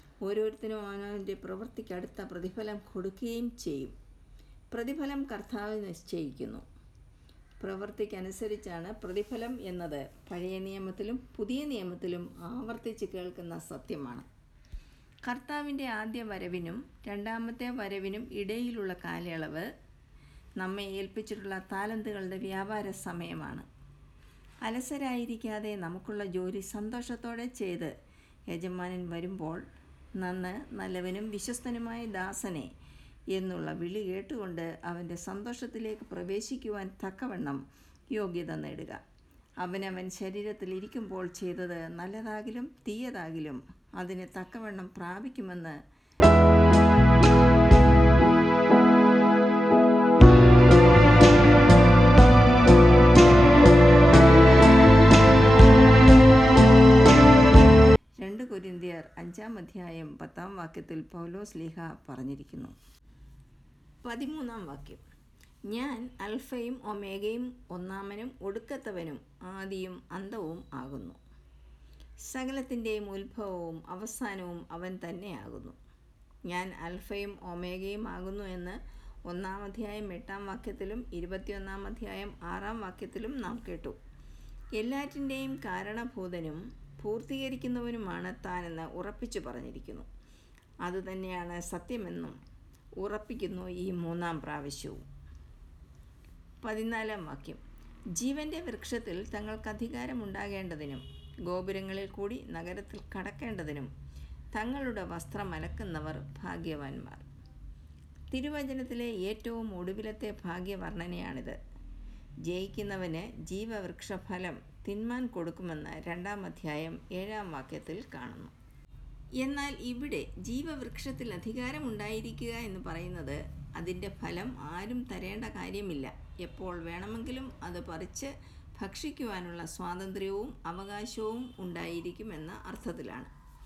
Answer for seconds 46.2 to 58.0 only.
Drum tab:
CC |--------|x-------|--------|
HH |xxxx----|-xxxxxxx|xxxxxxxx|
SD |--r-----|--o---o-|--o---o-|
BD |---o----|o---o---|---oo--o|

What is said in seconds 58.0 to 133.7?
രണ്ട് കൊരിന്തിയർ അഞ്ചാം അധ്യായം പത്താം വാക്യത്തിൽ പൗലോസ് ലീഹ പറഞ്ഞിരിക്കുന്നു. പതിമൂന്നാം വാക്യം. ഞാൻ അൽഫയും ഒമേഗയും ഒന്നാമനും ഒടുക്കത്തവനും ആദിയും അന്തവും ആകുന്നു. സകലത്തിന്റെയും ഉത്ഭവവും അവസാനവും അവൻ തന്നെയാകുന്നു. ഞാൻ അൽഫയും ഒമേഗയും ആകുന്നു എന്ന് ഒന്നാം അധ്യായം എട്ടാം വാക്യത്തിലും ഇരുപത്തിയൊന്നാം അധ്യായം ആറാം വാക്യത്തിലും നാം കേട്ടു. എല്ലാറ്റിന്റെയും കാരണഭൂതനും പൂർത്തീകരിക്കുന്നവനുമാണ് താനെന്ന് ഉറപ്പിച്ചു പറഞ്ഞിരിക്കുന്നു. അതുതന്നെയാണ് സത്യമെന്നും ഉറപ്പിക്കുന്നു ഈ മൂന്നാം പ്രാവശ്യവും. പതിനാലാം വാക്യം. ജീവന്റെ വൃക്ഷത്തിൽ തങ്ങൾക്ക് അധികാരമുണ്ടാകേണ്ടതിനും ഗോപുരങ്ങളിൽ കൂടി നഗരത്തിൽ കടക്കേണ്ടതിനും തങ്ങളുടെ വസ്ത്രം അലക്കുന്നവർ ഭാഗ്യവാന്മാർ. തിരുവചനത്തിലെ ഏറ്റവും ഒടുവിലത്തെ ഭാഗ്യവർണനയാണിത്. ജയിക്കുന്നവന് ജീവവൃക്ഷഫലം തിന്മാൻ കൊടുക്കുമെന്ന് രണ്ടാം അധ്യായം ഏഴാം വാക്യത്തിൽ കാണുന്നു. എന്നാൽ ഇവിടെ ജീവവൃക്ഷത്തിൽ അധികാരമുണ്ടായിരിക്കുക എന്ന് പറയുന്നത് അതിന്റെ ഫലം ആരും തരേണ്ട കാര്യമില്ല. എപ്പോൾ വേണമെങ്കിലും അത് പറിച്ച് ഭക്ഷിക്കുവാനുള്ള സ്വാതന്ത്ര്യവും അവകാശവും ഉണ്ടായിരിക്കുമെന്ന അർത്ഥത്തിലാണ്.